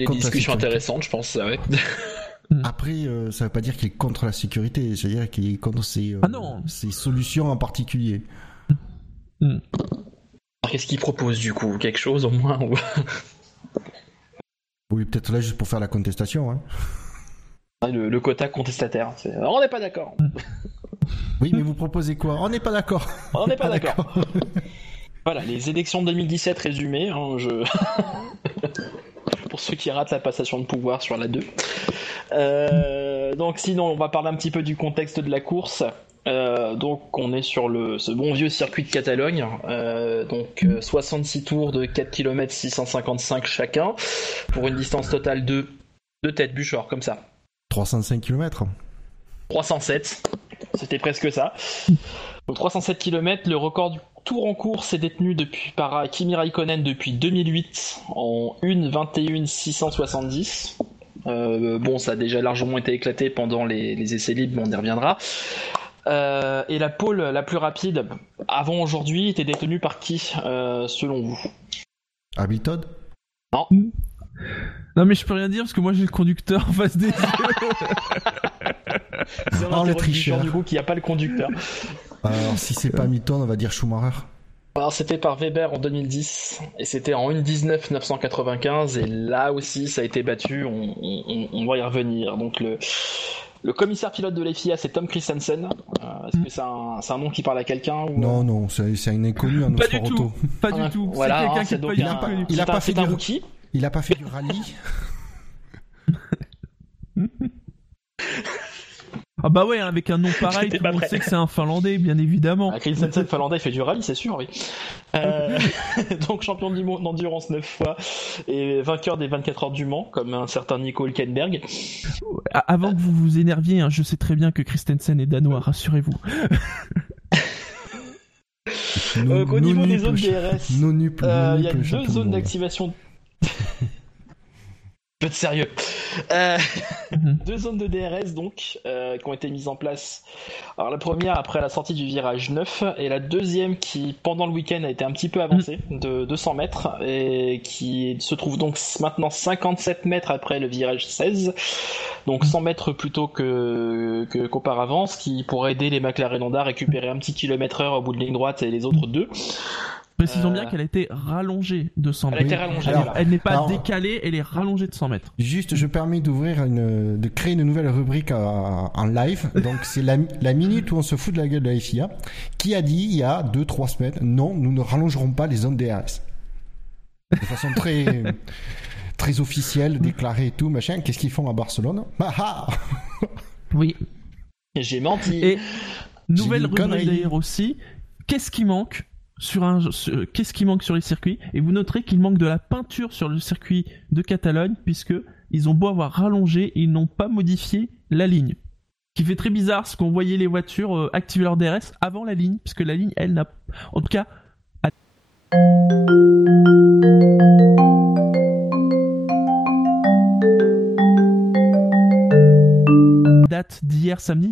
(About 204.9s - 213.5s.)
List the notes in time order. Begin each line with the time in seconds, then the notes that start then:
205.52 F3 C5
205.90 G4
206.08 F4
206.46 F3
206.66 F4
207.02 F3 A#4
207.21 C5
207.40 F3
207.59 A#4
207.78 C4 G5
208.16 D5
208.34 C5
208.72 C4
208.91 C5
209.29 C4 F5
209.47 G5
209.66 C4
209.85 F5
210.04 G3 D5
210.42 A4
210.60 G4
210.98 G3
211.17 G4
211.55 G3 C5
211.73 D5
211.92 G3
212.11 C5
212.31 D3 A4
212.87 D4
213.25 D3